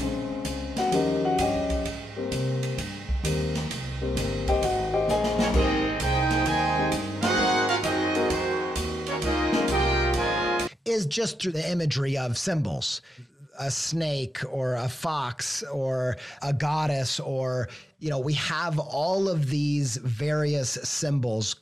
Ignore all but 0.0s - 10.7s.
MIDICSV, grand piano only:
0, 0, Header, 1, 2, 480
1, 0, Start_track
1, 0, Key_signature, -4, "major"
1, 0, Tempo, 460829
1, 2, Time_signature, 4, 2, 24, 8
1, 11118, End_track
2, 0, Start_track
2, 0, Title_t, "Grand piano"
2, 0, Program_c, 0, 0
2, 1, Note_on_c, 0, 49, 55
2, 10, Note_on_c, 0, 56, 50
2, 16, Note_on_c, 0, 60, 57
2, 816, Note_on_c, 0, 78, 85
2, 825, Note_on_c, 0, 66, 67
2, 922, Note_off_c, 0, 49, 0
2, 926, Note_off_c, 0, 56, 0
2, 929, Note_off_c, 0, 60, 0
2, 952, Note_on_c, 0, 53, 52
2, 956, Note_on_c, 0, 55, 51
2, 965, Note_off_c, 0, 78, 0
2, 968, Note_on_c, 0, 61, 59
2, 969, Note_off_c, 0, 66, 0
2, 980, Note_on_c, 0, 70, 51
2, 981, Note_on_c, 0, 63, 47
2, 981, Note_on_c, 0, 75, 63
2, 984, Note_on_c, 0, 67, 50
2, 1285, Note_off_c, 0, 70, 0
2, 1286, Note_off_c, 0, 63, 0
2, 1286, Note_off_c, 0, 75, 0
2, 1287, Note_off_c, 0, 67, 0
2, 1302, Note_on_c, 0, 78, 90
2, 1303, Note_on_c, 0, 66, 71
2, 1448, Note_off_c, 0, 78, 0
2, 1449, Note_off_c, 0, 66, 0
2, 1467, Note_on_c, 0, 79, 76
2, 1473, Note_on_c, 0, 67, 62
2, 1473, Note_on_c, 0, 75, 60
2, 1478, Note_on_c, 0, 73, 57
2, 1878, Note_off_c, 0, 53, 0
2, 1880, Note_off_c, 0, 55, 0
2, 1886, Note_off_c, 0, 61, 0
2, 1904, Note_off_c, 0, 79, 0
2, 1907, Note_off_c, 0, 67, 0
2, 1907, Note_off_c, 0, 75, 0
2, 1910, Note_off_c, 0, 73, 0
2, 2255, Note_on_c, 0, 55, 48
2, 2260, Note_on_c, 0, 58, 47
2, 2267, Note_on_c, 0, 60, 57
2, 2858, Note_off_c, 0, 55, 0
2, 2861, Note_off_c, 0, 58, 0
2, 2865, Note_off_c, 0, 60, 0
2, 3379, Note_on_c, 0, 55, 51
2, 3386, Note_on_c, 0, 58, 48
2, 3388, Note_on_c, 0, 60, 50
2, 3663, Note_off_c, 0, 55, 0
2, 3667, Note_off_c, 0, 58, 0
2, 3668, Note_off_c, 0, 60, 0
2, 4182, Note_on_c, 0, 55, 51
2, 4183, Note_on_c, 0, 58, 46
2, 4187, Note_on_c, 0, 60, 57
2, 4672, Note_on_c, 0, 79, 92
2, 4673, Note_on_c, 0, 72, 70
2, 4676, Note_on_c, 0, 67, 70
2, 4677, Note_on_c, 0, 75, 68
2, 4782, Note_off_c, 0, 55, 0
2, 4782, Note_off_c, 0, 58, 0
2, 4784, Note_off_c, 0, 60, 0
2, 4814, Note_off_c, 0, 79, 0
2, 4815, Note_off_c, 0, 72, 0
2, 4816, Note_off_c, 0, 67, 0
2, 4817, Note_off_c, 0, 75, 0
2, 4834, Note_on_c, 0, 66, 65
2, 4835, Note_on_c, 0, 78, 79
2, 5133, Note_off_c, 0, 66, 0
2, 5133, Note_off_c, 0, 78, 0
2, 5141, Note_on_c, 0, 79, 85
2, 5143, Note_on_c, 0, 67, 71
2, 5144, Note_on_c, 0, 75, 67
2, 5145, Note_on_c, 0, 72, 70
2, 5288, Note_off_c, 0, 79, 0
2, 5289, Note_off_c, 0, 67, 0
2, 5290, Note_off_c, 0, 72, 0
2, 5290, Note_off_c, 0, 75, 0
2, 5318, Note_on_c, 0, 75, 76
2, 5318, Note_on_c, 0, 80, 89
2, 5319, Note_on_c, 0, 68, 72
2, 5324, Note_on_c, 0, 72, 72
2, 5676, Note_off_c, 0, 68, 0
2, 5676, Note_off_c, 0, 75, 0
2, 5676, Note_off_c, 0, 80, 0
2, 5679, Note_off_c, 0, 72, 0
2, 5773, Note_on_c, 0, 56, 69
2, 5774, Note_on_c, 0, 60, 59
2, 5778, Note_on_c, 0, 63, 62
2, 5778, Note_on_c, 0, 67, 63
2, 5778, Note_on_c, 0, 70, 75
2, 6059, Note_off_c, 0, 56, 0
2, 6059, Note_off_c, 0, 60, 0
2, 6062, Note_off_c, 0, 63, 0
2, 6062, Note_off_c, 0, 67, 0
2, 6062, Note_off_c, 0, 70, 0
2, 7046, Note_on_c, 0, 56, 69
2, 7053, Note_on_c, 0, 60, 64
2, 7058, Note_on_c, 0, 72, 75
2, 7059, Note_on_c, 0, 63, 60
2, 7060, Note_on_c, 0, 67, 64
2, 7189, Note_off_c, 0, 56, 0
2, 7192, Note_off_c, 0, 60, 0
2, 7195, Note_off_c, 0, 63, 0
2, 7195, Note_off_c, 0, 67, 0
2, 7195, Note_off_c, 0, 72, 0
2, 7685, Note_on_c, 0, 56, 72
2, 7687, Note_on_c, 0, 66, 65
2, 7688, Note_on_c, 0, 63, 60
2, 7690, Note_on_c, 0, 60, 65
2, 7690, Note_on_c, 0, 70, 82
2, 7974, Note_off_c, 0, 56, 0
2, 7975, Note_off_c, 0, 66, 0
2, 7976, Note_off_c, 0, 60, 0
2, 7976, Note_off_c, 0, 63, 0
2, 7976, Note_off_c, 0, 70, 0
2, 8492, Note_on_c, 0, 56, 75
2, 8495, Note_on_c, 0, 70, 88
2, 8496, Note_on_c, 0, 63, 76
2, 8497, Note_on_c, 0, 60, 76
2, 8497, Note_on_c, 0, 66, 73
2, 8630, Note_off_c, 0, 56, 0
2, 8632, Note_off_c, 0, 63, 0
2, 8632, Note_off_c, 0, 70, 0
2, 8633, Note_off_c, 0, 60, 0
2, 8633, Note_off_c, 0, 66, 0
2, 9922, Note_on_c, 0, 56, 74
2, 9924, Note_on_c, 0, 61, 66
2, 9926, Note_on_c, 0, 63, 64
2, 9928, Note_on_c, 0, 65, 62
2, 9932, Note_on_c, 0, 70, 87
2, 10064, Note_off_c, 0, 56, 0
2, 10065, Note_off_c, 0, 61, 0
2, 10066, Note_off_c, 0, 63, 0
2, 10068, Note_off_c, 0, 65, 0
2, 10069, Note_off_c, 0, 70, 0
2, 11118, End_track
0, 0, End_of_file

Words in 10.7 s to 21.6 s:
is just through the imagery of symbols. A snake or a fox or a goddess or you know we have all of these various symbols.